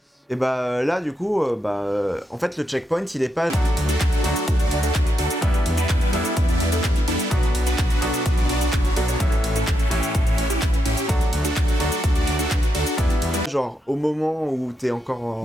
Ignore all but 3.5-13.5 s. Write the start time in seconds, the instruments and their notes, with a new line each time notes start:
3.52 detuned saw bass D2, grand piano F#3 A3 D4 F#4, kick, closed hi-hat, shaker
3.65 closed hi-hat, shaker
3.77 detuned saw bass D2, open hi-hat, ride
3.89 supersaw synth D4 F#4 A4, closed hi-hat, shaker
4.01 supersaw synth D4 F#4, kick, clap, closed hi-hat, shaker
4.12 closed hi-hat, shaker
4.23 detuned saw bass D2, grand piano F#3 A3 D4 F#4, supersaw synth D4 F#4 A4, open hi-hat, ride
4.36 closed hi-hat, shaker
4.48 detuned saw bass D2, supersaw synth D4 A4, kick, closed hi-hat, shaker
4.59 detuned saw bass D2, supersaw synth D4 F#4 D5, closed hi-hat, shaker
4.71 detuned saw bass D2, open hi-hat, ride
4.83 supersaw synth D4 F#4 A4, closed hi-hat, shaker
4.95 detuned saw bass D2, supersaw synth D4 F#4, kick, clap, closed hi-hat, shaker
5.07 closed hi-hat, shaker
5.18 detuned saw bass D2, supersaw synth D4 F#4 A4, open hi-hat, ride
5.30 closed hi-hat, shaker
5.41 detuned saw bass E2, grand piano G3 B3 D4 E4, supersaw synth G3 B3 D4 E4 B4, kick, closed hi-hat, shaker
5.54 closed hi-hat, shaker
5.66 detuned saw bass E2, open hi-hat, ride
5.78 supersaw synth G3 B3 D4 E4 B4, closed hi-hat, shaker
5.89 detuned saw bass E2, supersaw synth G3 B3 D4 E4, kick, clap, closed hi-hat, shaker
6.01 closed hi-hat, shaker
6.12 detuned saw bass E2, grand piano G3 B3 D4 E4, supersaw synth G3 B3 D4 E4 A4, open hi-hat, ride
6.25 closed hi-hat, shaker
6.37 detuned saw bass E2, supersaw synth G3 D4 E4 B4, kick, closed hi-hat, shaker
6.48 detuned saw bass E2, supersaw synth G3 B3 D4 E4 D5, closed hi-hat, shaker
6.60 detuned saw bass E2, open hi-hat, ride
6.72 supersaw synth G3 B3 D4 E4 A4, closed hi-hat, shaker
6.84 detuned saw bass E2, supersaw synth G3 B3 D4 E4 C#5, kick, clap, closed hi-hat, shaker
6.96 closed hi-hat, shaker
7.08 detuned saw bass E2, supersaw synth G3 B3 D4 E4 A4, open hi-hat, ride
7.19 closed hi-hat, shaker
7.30 detuned saw bass B1, grand piano B2 F#3 B3 D4 F#4, supersaw synth F#4, kick, closed hi-hat, shaker
7.43 closed hi-hat, shaker
7.55 detuned saw bass B1, open hi-hat, ride
7.67 supersaw synth D4 F#4 B4, closed hi-hat, shaker
7.78 detuned saw bass B1, supersaw synth D4 F#4, kick, clap, closed hi-hat, shaker
7.90 closed hi-hat, shaker
8.01 detuned saw bass B1, grand piano B2 F#3 B3 D4 F#4, supersaw synth D4 F#4 A4, open hi-hat, ride
8.14 closed hi-hat, shaker
8.26 detuned saw bass B1, supersaw synth D4, kick, closed hi-hat, shaker
8.38 detuned saw bass B1, supersaw synth D4 F#4 D5, closed hi-hat, shaker
8.49 detuned saw bass B1, supersaw synth D4 F#4 D5, open hi-hat, ride
8.61 supersaw synth D4 F#4 D5, closed hi-hat, shaker
8.73 detuned saw bass F#1, kick, clap, closed hi-hat, shaker
8.85 closed hi-hat, shaker
8.96 detuned saw bass B1, grand piano F#3 B3 D4 F#4, supersaw synth D4 F#4 A4, open hi-hat, ride
9.08 supersaw synth D4 F#4 C#5, closed hi-hat, shaker
9.19 detuned saw bass A1, grand piano A2 E3 A3 C#4 E4, supersaw synth C#4 E4, kick, closed hi-hat, shaker
9.32 closed hi-hat, shaker
9.44 detuned saw bass A1, open hi-hat, ride
9.56 supersaw synth C#4 E4 A4, closed hi-hat, shaker
9.67 detuned saw bass A1, supersaw synth C#4 E4 A4, kick, clap, closed hi-hat, shaker
9.79 closed hi-hat, shaker
9.90 detuned saw bass A1, grand piano A2 E3 A3 C#4 E4, supersaw synth C#4 E4 G4, open hi-hat, ride
10.03 closed hi-hat, shaker
10.15 detuned saw bass A1, supersaw synth C#4 E4 A4, kick, closed hi-hat, shaker
10.26 detuned saw bass A1, supersaw synth C#4 E4 C#5, closed hi-hat, shaker
10.38 detuned saw bass A1, open hi-hat, ride
10.50 supersaw synth C#4 E4 G4, closed hi-hat, shaker
10.62 detuned saw bass A1, supersaw synth C#4 E4 B4, kick, clap, closed hi-hat, shaker
10.74 closed hi-hat, shaker
10.85 detuned saw bass A1, supersaw synth C#4 E4 G4, open hi-hat, ride
10.97 closed hi-hat, shaker
11.08 detuned saw bass D2, grand piano F#3 A3 D4 F#4, supersaw synth D4 F#4 A4, kick, closed hi-hat, shaker
11.21 closed hi-hat, shaker
11.33 detuned saw bass D2, open hi-hat, ride
11.45 supersaw synth D4 F#4 A4, closed hi-hat, shaker
11.56 detuned saw bass D2, supersaw synth D4, kick, clap, closed hi-hat, shaker
11.68 closed hi-hat, shaker
11.79 detuned saw bass D2, grand piano F#3 A3 D4 F#4, supersaw synth D4 F#4 A4, open hi-hat, ride
11.92 closed hi-hat, shaker
12.04 detuned saw bass D2, supersaw synth D4 F#4 A4, kick, closed hi-hat, shaker
12.15 detuned saw bass D2, supersaw synth D4 F#4 D5, closed hi-hat, shaker
12.27 detuned saw bass D2, open hi-hat, ride
12.39 supersaw synth D4 F#4 A4, closed hi-hat, shaker
12.51 supersaw synth D4 F#4 B4, kick, clap, closed hi-hat, shaker
12.63 closed hi-hat, shaker
12.75 detuned saw bass D2, supersaw synth D4 F#4 A4, open hi-hat, ride
12.87 closed hi-hat, shaker
12.97 detuned saw bass E2, grand piano G3 B3 D4 E4, supersaw synth G3 B3 D4 E4 B4, kick, closed hi-hat, shaker
13.10 closed hi-hat, shaker
13.22 detuned saw bass E2, open hi-hat, ride
13.34 supersaw synth G3 B3 D4 E4 B4, closed hi-hat, shaker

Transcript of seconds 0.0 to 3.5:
Et bah là du coup, euh, bah euh, en fait le checkpoint il est pas